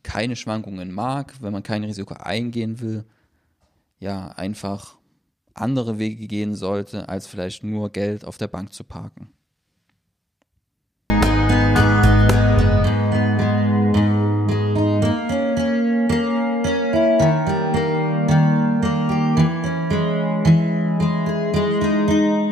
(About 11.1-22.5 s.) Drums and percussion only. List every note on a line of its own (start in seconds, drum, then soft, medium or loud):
11.10 cajon slap soft
11.22 cajon slap loud
11.50 cajon slap soft
11.65 cajon slap soft
11.76 cajon bass medium
12.04 cajon bass medium
12.18 cajon slap soft
12.29 cajon slap loud
12.57 cajon slap soft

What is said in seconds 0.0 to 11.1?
keine Schwankungen mag, wenn man kein Risiko eingehen will, ja, einfach andere Wege gehen sollte, als vielleicht nur Geld auf der Bank zu parken.